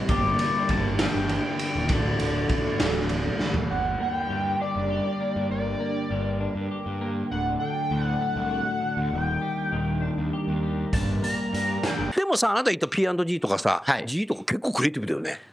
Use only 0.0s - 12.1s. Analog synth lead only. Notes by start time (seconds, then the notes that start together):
0.09 D5
0.40 D5
0.70 A5
1.01 G5
1.62 G5
1.92 D5
3.71 F#5
4.02 G5
4.62 D5
5.51 D5
7.31 F#5
7.59 G5
8.00 F#5
8.21 F#5
9.13 G5
10.93 A5
11.24 A#5
11.84 G5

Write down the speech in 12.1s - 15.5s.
でもさあなた言った P&G とかさ、はい。G とか結構クリエイティブだよね。